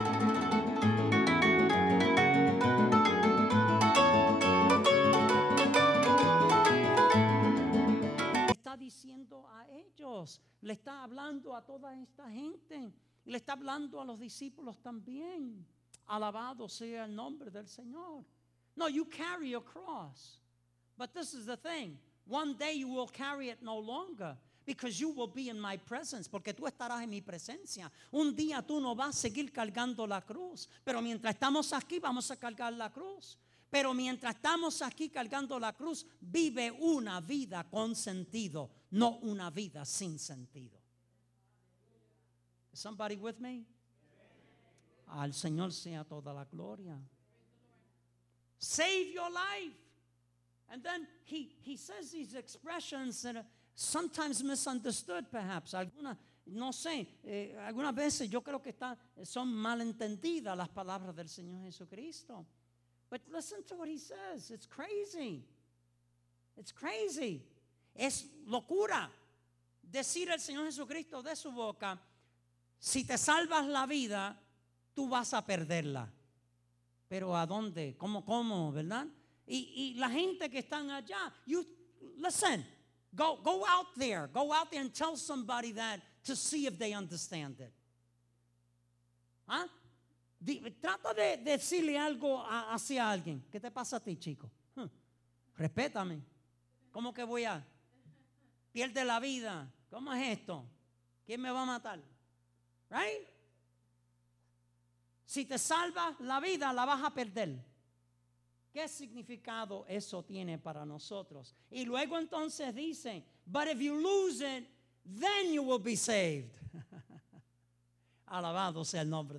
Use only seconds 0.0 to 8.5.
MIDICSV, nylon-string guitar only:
0, 0, Header, 1, 2, 480
1, 0, Start_track
1, 0, Key_signature, 3, "major"
1, 0, Tempo, 300752
1, 1325, Time_signature, 6, 3, 24, 8
1, 13603, End_track
2, 0, Start_track
2, 0, Title_t, "Nylon-string guitar"
2, 0, Program_c, 0, 24
2, 0, Note_on_c, 0, 45, 66
2, 91, Note_on_c, 0, 57, 44
2, 103, Note_on_c, 0, 61, 47
2, 104, Note_on_c, 0, 59, 37
2, 322, Note_off_c, 0, 57, 0
2, 329, Note_off_c, 0, 61, 0
2, 332, Note_off_c, 0, 45, 0
2, 332, Note_off_c, 0, 59, 0
2, 341, Note_on_c, 0, 57, 43
2, 347, Note_on_c, 0, 61, 47
2, 352, Note_on_c, 0, 59, 40
2, 580, Note_on_c, 0, 40, 61
2, 743, Note_off_c, 0, 57, 0
2, 747, Note_off_c, 0, 61, 0
2, 749, Note_off_c, 0, 59, 0
2, 828, Note_on_c, 0, 57, 50
2, 837, Note_on_c, 0, 59, 41
2, 846, Note_on_c, 0, 61, 52
2, 1043, Note_off_c, 0, 57, 0
2, 1043, Note_off_c, 0, 59, 0
2, 1055, Note_off_c, 0, 61, 0
2, 1061, Note_on_c, 0, 57, 38
2, 1066, Note_on_c, 0, 59, 42
2, 1067, Note_off_c, 0, 40, 0
2, 1074, Note_on_c, 0, 61, 47
2, 1262, Note_off_c, 0, 57, 0
2, 1262, Note_off_c, 0, 59, 0
2, 1269, Note_off_c, 0, 61, 0
2, 1317, Note_on_c, 0, 45, 78
2, 1550, Note_on_c, 0, 52, 48
2, 1567, Note_on_c, 0, 57, 44
2, 1574, Note_on_c, 0, 61, 49
2, 1767, Note_off_c, 0, 52, 0
2, 1769, Note_off_c, 0, 57, 0
2, 1784, Note_on_c, 0, 52, 51
2, 1786, Note_off_c, 0, 61, 0
2, 1792, Note_on_c, 0, 57, 46
2, 1801, Note_off_c, 0, 45, 0
2, 1805, Note_on_c, 0, 61, 51
2, 2026, Note_on_c, 0, 40, 75
2, 2190, Note_off_c, 0, 52, 0
2, 2191, Note_off_c, 0, 57, 0
2, 2202, Note_off_c, 0, 61, 0
2, 2279, Note_on_c, 0, 52, 51
2, 2287, Note_on_c, 0, 57, 58
2, 2295, Note_on_c, 0, 61, 64
2, 2511, Note_off_c, 0, 40, 0
2, 2513, Note_off_c, 0, 57, 0
2, 2516, Note_off_c, 0, 52, 0
2, 2521, Note_off_c, 0, 61, 0
2, 2532, Note_on_c, 0, 52, 45
2, 2537, Note_on_c, 0, 57, 49
2, 2541, Note_on_c, 0, 61, 57
2, 2720, Note_off_c, 0, 57, 0
2, 2722, Note_off_c, 0, 52, 0
2, 2726, Note_off_c, 0, 61, 0
2, 2763, Note_on_c, 0, 42, 79
2, 3025, Note_on_c, 0, 54, 54
2, 3035, Note_on_c, 0, 58, 49
2, 3040, Note_on_c, 0, 61, 50
2, 3227, Note_off_c, 0, 54, 0
2, 3236, Note_off_c, 0, 42, 0
2, 3241, Note_off_c, 0, 58, 0
2, 3246, Note_on_c, 0, 54, 51
2, 3251, Note_off_c, 0, 61, 0
2, 3261, Note_on_c, 0, 58, 51
2, 3270, Note_on_c, 0, 61, 61
2, 3469, Note_on_c, 0, 49, 70
2, 3634, Note_off_c, 0, 54, 0
2, 3642, Note_off_c, 0, 58, 0
2, 3648, Note_off_c, 0, 61, 0
2, 3729, Note_on_c, 0, 54, 55
2, 3737, Note_on_c, 0, 58, 54
2, 3746, Note_on_c, 0, 61, 65
2, 3921, Note_off_c, 0, 54, 0
2, 3927, Note_off_c, 0, 61, 0
2, 3932, Note_off_c, 0, 58, 0
2, 3938, Note_on_c, 0, 54, 48
2, 3943, Note_off_c, 0, 49, 0
2, 3951, Note_on_c, 0, 58, 45
2, 3951, Note_on_c, 0, 61, 66
2, 4135, Note_off_c, 0, 54, 0
2, 4138, Note_off_c, 0, 61, 0
2, 4141, Note_off_c, 0, 58, 0
2, 4208, Note_on_c, 0, 47, 84
2, 4431, Note_on_c, 0, 57, 47
2, 4438, Note_on_c, 0, 59, 42
2, 4439, Note_on_c, 0, 62, 58
2, 4641, Note_off_c, 0, 57, 0
2, 4658, Note_off_c, 0, 59, 0
2, 4660, Note_on_c, 0, 57, 59
2, 4661, Note_off_c, 0, 62, 0
2, 4672, Note_off_c, 0, 47, 0
2, 4679, Note_on_c, 0, 62, 65
2, 4682, Note_on_c, 0, 59, 48
2, 4890, Note_on_c, 0, 42, 65
2, 5055, Note_off_c, 0, 57, 0
2, 5065, Note_off_c, 0, 59, 0
2, 5066, Note_off_c, 0, 62, 0
2, 5158, Note_on_c, 0, 57, 59
2, 5165, Note_on_c, 0, 59, 55
2, 5171, Note_on_c, 0, 62, 60
2, 5360, Note_off_c, 0, 59, 0
2, 5366, Note_off_c, 0, 57, 0
2, 5369, Note_off_c, 0, 42, 0
2, 5375, Note_off_c, 0, 62, 0
2, 5384, Note_on_c, 0, 57, 51
2, 5384, Note_on_c, 0, 59, 49
2, 5394, Note_on_c, 0, 62, 56
2, 5570, Note_off_c, 0, 59, 0
2, 5574, Note_off_c, 0, 57, 0
2, 5579, Note_off_c, 0, 62, 0
2, 5614, Note_on_c, 0, 45, 77
2, 5871, Note_on_c, 0, 61, 41
2, 5873, Note_on_c, 0, 57, 50
2, 5881, Note_on_c, 0, 64, 61
2, 6076, Note_off_c, 0, 57, 0
2, 6077, Note_off_c, 0, 61, 0
2, 6089, Note_off_c, 0, 64, 0
2, 6092, Note_off_c, 0, 45, 0
2, 6093, Note_on_c, 0, 57, 49
2, 6098, Note_on_c, 0, 61, 44
2, 6108, Note_on_c, 0, 64, 62
2, 6334, Note_on_c, 0, 40, 64
2, 6495, Note_off_c, 0, 57, 0
2, 6495, Note_off_c, 0, 61, 0
2, 6503, Note_off_c, 0, 64, 0
2, 6587, Note_on_c, 0, 57, 53
2, 6602, Note_on_c, 0, 64, 53
2, 6603, Note_on_c, 0, 61, 52
2, 6817, Note_off_c, 0, 57, 0
2, 6818, Note_off_c, 0, 40, 0
2, 6826, Note_off_c, 0, 61, 0
2, 6836, Note_off_c, 0, 64, 0
2, 6837, Note_on_c, 0, 57, 41
2, 6845, Note_on_c, 0, 61, 43
2, 6855, Note_on_c, 0, 64, 56
2, 7026, Note_off_c, 0, 57, 0
2, 7031, Note_off_c, 0, 61, 0
2, 7037, Note_off_c, 0, 64, 0
2, 7083, Note_on_c, 0, 42, 77
2, 7356, Note_on_c, 0, 57, 44
2, 7363, Note_on_c, 0, 61, 44
2, 7368, Note_on_c, 0, 66, 49
2, 7557, Note_off_c, 0, 42, 0
2, 7564, Note_off_c, 0, 57, 0
2, 7578, Note_off_c, 0, 61, 0
2, 7583, Note_off_c, 0, 66, 0
2, 7583, Note_on_c, 0, 57, 41
2, 7597, Note_on_c, 0, 61, 41
2, 7605, Note_on_c, 0, 66, 51
2, 7832, Note_on_c, 0, 49, 59
2, 7968, Note_off_c, 0, 57, 0
2, 7976, Note_off_c, 0, 61, 0
2, 7979, Note_off_c, 0, 66, 0
2, 8046, Note_on_c, 0, 57, 57
2, 8046, Note_on_c, 0, 61, 48
2, 8063, Note_on_c, 0, 66, 59
2, 8272, Note_off_c, 0, 57, 0
2, 8289, Note_off_c, 0, 61, 0
2, 8290, Note_off_c, 0, 49, 0
2, 8291, Note_on_c, 0, 57, 55
2, 8292, Note_off_c, 0, 66, 0
2, 8306, Note_on_c, 0, 61, 44
2, 8317, Note_on_c, 0, 66, 53
2, 8477, Note_off_c, 0, 57, 0
2, 8487, Note_off_c, 0, 61, 0
2, 8489, Note_off_c, 0, 66, 0
2, 8521, Note_on_c, 0, 50, 79
2, 8780, Note_on_c, 0, 59, 53
2, 8780, Note_on_c, 0, 61, 44
2, 8790, Note_on_c, 0, 62, 49
2, 8990, Note_off_c, 0, 59, 0
2, 8994, Note_off_c, 0, 50, 0
2, 8994, Note_off_c, 0, 61, 0
2, 8996, Note_off_c, 0, 62, 0
2, 9011, Note_on_c, 0, 61, 49
2, 9017, Note_on_c, 0, 59, 46
2, 9018, Note_on_c, 0, 62, 61
2, 9236, Note_on_c, 0, 50, 70
2, 9396, Note_off_c, 0, 59, 0
2, 9399, Note_off_c, 0, 61, 0
2, 9400, Note_off_c, 0, 62, 0
2, 9484, Note_on_c, 0, 59, 55
2, 9493, Note_on_c, 0, 61, 57
2, 9494, Note_on_c, 0, 62, 61
2, 9686, Note_off_c, 0, 61, 0
2, 9688, Note_off_c, 0, 59, 0
2, 9704, Note_off_c, 0, 62, 0
2, 9704, Note_on_c, 0, 61, 39
2, 9706, Note_off_c, 0, 50, 0
2, 9710, Note_on_c, 0, 59, 54
2, 9723, Note_on_c, 0, 62, 56
2, 9896, Note_off_c, 0, 61, 0
2, 9897, Note_off_c, 0, 59, 0
2, 9906, Note_off_c, 0, 62, 0
2, 9937, Note_on_c, 0, 52, 89
2, 10212, Note_on_c, 0, 62, 53
2, 10220, Note_on_c, 0, 64, 45
2, 10231, Note_on_c, 0, 68, 59
2, 10410, Note_off_c, 0, 52, 0
2, 10410, Note_off_c, 0, 62, 0
2, 10412, Note_off_c, 0, 64, 0
2, 10418, Note_off_c, 0, 68, 0
2, 10427, Note_on_c, 0, 62, 52
2, 10436, Note_on_c, 0, 64, 43
2, 10438, Note_on_c, 0, 68, 53
2, 10681, Note_on_c, 0, 47, 60
2, 10815, Note_off_c, 0, 62, 0
2, 10816, Note_off_c, 0, 64, 0
2, 10820, Note_off_c, 0, 68, 0
2, 10908, Note_on_c, 0, 62, 63
2, 10917, Note_on_c, 0, 64, 56
2, 10935, Note_on_c, 0, 68, 62
2, 11113, Note_off_c, 0, 62, 0
2, 11127, Note_off_c, 0, 68, 0
2, 11132, Note_off_c, 0, 64, 0
2, 11132, Note_on_c, 0, 62, 49
2, 11139, Note_off_c, 0, 47, 0
2, 11145, Note_on_c, 0, 68, 64
2, 11153, Note_on_c, 0, 64, 44
2, 11320, Note_off_c, 0, 62, 0
2, 11329, Note_off_c, 0, 68, 0
2, 11331, Note_off_c, 0, 64, 0
2, 11391, Note_on_c, 0, 45, 82
2, 11627, Note_on_c, 0, 57, 49
2, 11637, Note_on_c, 0, 59, 46
2, 11640, Note_on_c, 0, 61, 47
2, 11847, Note_off_c, 0, 57, 0
2, 11848, Note_off_c, 0, 59, 0
2, 11852, Note_off_c, 0, 45, 0
2, 11862, Note_off_c, 0, 61, 0
2, 11866, Note_on_c, 0, 57, 45
2, 11870, Note_on_c, 0, 59, 45
2, 11881, Note_on_c, 0, 61, 51
2, 12081, Note_on_c, 0, 40, 69
2, 12254, Note_off_c, 0, 57, 0
2, 12254, Note_off_c, 0, 59, 0
2, 12263, Note_off_c, 0, 61, 0
2, 12335, Note_on_c, 0, 57, 57
2, 12344, Note_on_c, 0, 59, 51
2, 12355, Note_on_c, 0, 61, 64
2, 12546, Note_off_c, 0, 57, 0
2, 12556, Note_off_c, 0, 61, 0
2, 12560, Note_off_c, 0, 59, 0
2, 12561, Note_off_c, 0, 40, 0
2, 12565, Note_on_c, 0, 57, 47
2, 12574, Note_on_c, 0, 61, 46
2, 12584, Note_on_c, 0, 59, 43
2, 12759, Note_off_c, 0, 57, 0
2, 12764, Note_off_c, 0, 61, 0
2, 12767, Note_off_c, 0, 59, 0
2, 12804, Note_on_c, 0, 50, 79
2, 13059, Note_on_c, 0, 59, 39
2, 13067, Note_on_c, 0, 62, 46
2, 13077, Note_on_c, 0, 66, 42
2, 13274, Note_off_c, 0, 59, 0
2, 13283, Note_off_c, 0, 62, 0
2, 13285, Note_off_c, 0, 50, 0
2, 13293, Note_on_c, 0, 59, 45
2, 13295, Note_off_c, 0, 66, 0
2, 13302, Note_on_c, 0, 62, 37
2, 13314, Note_on_c, 0, 66, 52
2, 13542, Note_on_c, 0, 45, 68
2, 13603, Note_off_c, 0, 45, 0
2, 13603, Note_off_c, 0, 59, 0
2, 13603, Note_off_c, 0, 62, 0
2, 13603, Note_off_c, 0, 66, 0
2, 13603, End_track
0, 0, End_of_file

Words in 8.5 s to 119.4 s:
está diciendo a ellos, le está hablando a toda esta gente, le está hablando a los discípulos también. Alabado sea el nombre del Señor. No, you carry a cross. But this is the thing. One day you will carry it no longer. Because you will be in my presence, porque tú estarás en mi presencia. Un día tú no vas a seguir cargando la cruz, pero mientras estamos aquí vamos a cargar la cruz. Pero mientras estamos aquí cargando la cruz, vive una vida con sentido, no una vida sin sentido. Is somebody with me? Al Señor sea toda la gloria. Save your life. And then he, he says these expressions that are sometimes misunderstood, perhaps. Algunas No sé, eh, algunas veces yo creo que está, son malentendidas las palabras del Señor Jesucristo. But listen to what he says. It's crazy. It's crazy. Es locura decir el Señor Jesucristo de su boca, si te salvas la vida, tú vas a perderla. Pero ¿a dónde? ¿Cómo, cómo? ¿Verdad? Y, y la gente que están allá, you, listen, go, go out there, go out there and tell somebody that to see if they understand it. ¿Ah? trata de, decirle algo hacia alguien. ¿Qué te pasa a ti, chico? respétame. ¿Cómo que voy a? Pierde la vida. ¿Cómo es esto? ¿Quién me va a matar? Right? Si te salvas la vida, la vas a perder. ¿Qué significado eso tiene para nosotros? Y luego entonces dice, but if you lose it, then you will be saved. Alabado sea el nombre